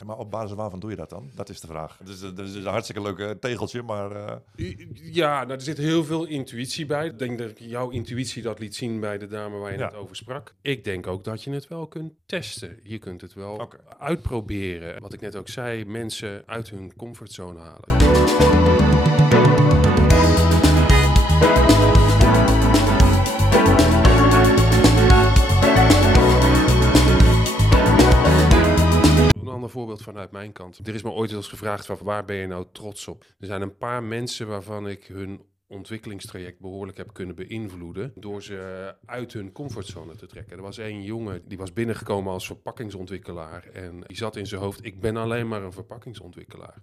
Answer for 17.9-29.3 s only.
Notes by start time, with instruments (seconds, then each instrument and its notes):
Already playing: fingered electric bass B1, grand piano A3 C#4 E4 G4 B4, string section A4 B5
17.99 fingered electric bass D2, clean electric guitar F#3 B3 D4 A4, grand piano A3 B3 D4 F#4 B4, string section D5 F#5, kick, snare
18.14 snare
18.26 muted clean electric guitar stroke, snare
18.38 fingered electric bass D2, clean electric guitar F#3 B3 D4 A4, grand piano A3 B3 D4 F#4 B4, snare
18.52 fingered electric bass E2, muted clean electric guitar stroke, high tom
18.66 clean electric guitar F#3 B3 D4 A4, high tom
18.79 fingered electric bass D2, clean electric guitar F#3 B3 D4 A4, high tom
18.93 muted clean electric guitar stroke, mid tom
19.05 muted clean electric guitar stroke, mid tom
19.18 fingered electric bass D3, muted clean electric guitar stroke, mid tom
19.31 clean electric guitar F#3 B3 D4 A4, grand piano A3 B3 D4 F#4 B4, mid tom
19.44 fingered electric bass D3, clean electric guitar F#3 B3 D4 A4, mid tom
19.58 fingered electric bass D3, muted clean electric guitar stroke, mid tom
19.71 fingered electric bass D2, muted clean electric guitar stroke, floor tom
19.84 clean electric guitar F#3 B3 D4 A4, floor tom
19.97 fingered electric bass D2, clean electric guitar F#3 B3 D4 A4, floor tom
20.09 clean electric guitar E3 B3 D#4 G#4, grand piano G#3 B3 D#4 E4 B4, horn section B3 G#4 D#5, string section G#4 D#5 G#5 B5, kick, crash
20.23 closed hi-hat
20.37 fingered electric bass E2, muted clean electric guitar stroke, closed hi-hat
20.49 clean electric guitar E3 B3 D#4 G#4, snare, closed hi-hat
20.63 fingered electric bass D#2, muted clean electric guitar stroke, snare
20.76 clean electric guitar E3 B3 D#4 G#4, closed hi-hat
20.89 fingered electric bass C#2, clean electric guitar E3 B3 D#4 G#4, horn section B3 G#4 D#5, kick, open hi-hat
21.02 muted clean electric guitar stroke, closed hi-hat
21.15 muted clean electric guitar stroke, kick, closed hi-hat
21.29 fingered electric bass D#2, muted clean electric guitar stroke, closed hi-hat
21.41 clean electric guitar E3 B3 D#4 G#4, grand piano G#3 B3 D#4 E4 B4, closed hi-hat
21.55 fingered electric bass B1, clean electric guitar E3 B3 D#4 G#4, closed hi-hat
21.69 fingered electric bass G#1, muted clean electric guitar stroke, snare
21.82 clean electric guitar E3 B3 D#4 G#4, closed hi-hat
21.95 fingered electric bass G#1, clean electric guitar E3 B3 D#4 G#4, kick, open hi-hat
22.08 muted clean electric guitar stroke, snare, closed hi-hat
22.19 fingered electric bass A1, clean electric guitar G3 B3 C#4 A4, grand piano A3 B3 E4 G4 B4, string section A4 C#5 G5, kick, closed hi-hat
22.26 grand piano C#4
22.34 closed hi-hat
22.48 fingered electric bass A1, muted clean electric guitar stroke, closed hi-hat
22.60 clean electric guitar G3 B3 C#4 A4, closed hi-hat
22.74 fingered electric bass G1, muted clean electric guitar stroke, snare
22.86 clean electric guitar G3 B3 C#4 A4, closed hi-hat
22.99 fingered electric bass F#1, clean electric guitar G3 B3 C#4 A4, kick, open hi-hat
23.13 muted clean electric guitar stroke, closed hi-hat
23.26 muted clean electric guitar stroke, closed hi-hat
23.39 fingered electric bass G1, muted clean electric guitar stroke, closed hi-hat
23.52 clean electric guitar G3 B3 C#4 A4, grand piano A3 C#4 E4 G4 B4, closed hi-hat
23.65 fingered electric bass F#1, clean electric guitar G3 B3 C#4 A4, closed hi-hat
23.79 fingered electric bass E1, muted clean electric guitar stroke, snare
23.91 muted clean electric guitar stroke, closed hi-hat
24.04 fingered electric bass A1, grand piano A3 C#4 D4 F#4 C#5, clean electric guitar A3 C#4 F#4 A4, string section C#5 F#5 C#6, kick, open hi-hat
24.18 clean electric guitar A3 C#4 F#4 A4, closed hi-hat
24.31 horn section A3 F#4 C#5, clean electric guitar A3 C#4 F#4 A4, closed hi-hat
24.44 closed hi-hat
24.57 fingered electric bass A1, muted clean electric guitar stroke, closed hi-hat
24.70 clean electric guitar A3 C#4 F#4 A4, snare, closed hi-hat
24.84 fingered electric bass A1, muted clean electric guitar stroke, snare
24.96 clean electric guitar A3 C#4 F#4 A4, closed hi-hat
25.09 fingered electric bass G#1, clean electric guitar A3 C#4 F#4 A4, horn section A3 F#4 C#5, kick, open hi-hat
25.23 muted clean electric guitar stroke, closed hi-hat
25.36 muted clean electric guitar stroke, kick, closed hi-hat
25.49 fingered electric bass F#1, muted clean electric guitar stroke, closed hi-hat
25.62 clean electric guitar A3 C#4 F#4 A4, grand piano C#5 E5, closed hi-hat
25.75 fingered electric bass A1, clean electric guitar A3 C#4 F#4 A4, grand piano D5 F#5, closed hi-hat
25.88 fingered electric bass F#1, muted clean electric guitar stroke, snare
26.01 clean electric guitar A3 C#4 F#4 A4, grand piano F#5 A5, closed hi-hat
26.14 fingered electric bass B1, clean electric guitar F#3 C#4 D#4 A4, grand piano A3 C#4 D#4 F#4 B4, string section D#5 B5, kick, open hi-hat
26.29 muted clean electric guitar stroke, snare, closed hi-hat
26.41 clean electric guitar F#3 C#4 D#4 A4, closed hi-hat
26.55 closed hi-hat
26.67 fingered electric bass B1, muted clean electric guitar stroke, closed hi-hat
26.80 clean electric guitar F#3 C#4 D#4 A4, closed hi-hat
26.93 fingered electric bass B1, muted clean electric guitar stroke, snare
27.07 clean electric guitar F#3 C#4 D#4 A4, closed hi-hat
27.20 fingered electric bass A1, clean electric guitar F#3 C#4 D#4 A4, kick, open hi-hat
27.33 muted clean electric guitar stroke, closed hi-hat
27.46 muted clean electric guitar stroke, closed hi-hat
27.59 fingered electric bass G#1, muted clean electric guitar stroke, closed hi-hat
27.71 clean electric guitar F#3 C#4 D#4 A4, grand piano A3 C#4 D#4 F#4 B4 A5, kick, closed hi-hat
27.85 fingered electric bass A1, clean electric guitar F#3 C#4 D#4 A4, closed hi-hat
27.98 fingered electric bass B1, grand piano A3 C#4 D#4 F#4 B4 F#5, string section A4 D#5, muted clean electric guitar stroke, snare
28.11 kick, closed hi-hat
28.24 fingered electric bass D#2, clean electric guitar F#3 C#4 D#4 A4, grand piano C#5, open hi-hat
28.38 clean electric guitar F#3 C#4 D#4 A4, snare, closed hi-hat
28.50 fingered electric bass E2, clean electric guitar E3 B3 D#4 G#4, grand piano G#3 B3 D#4 E4 B4, horn section G#3 E4 B4, string section G#4 D#5 D#6, kick, closed hi-hat
28.64 closed hi-hat
28.77 fingered electric bass E2, muted clean electric guitar stroke, closed hi-hat
28.91 clean electric guitar E3 B3 D#4 G#4, closed hi-hat
29.04 fingered electric bass D#2, muted clean electric guitar stroke, snare
29.16 clean electric guitar E3 B3 D#4 G#4, closed hi-hat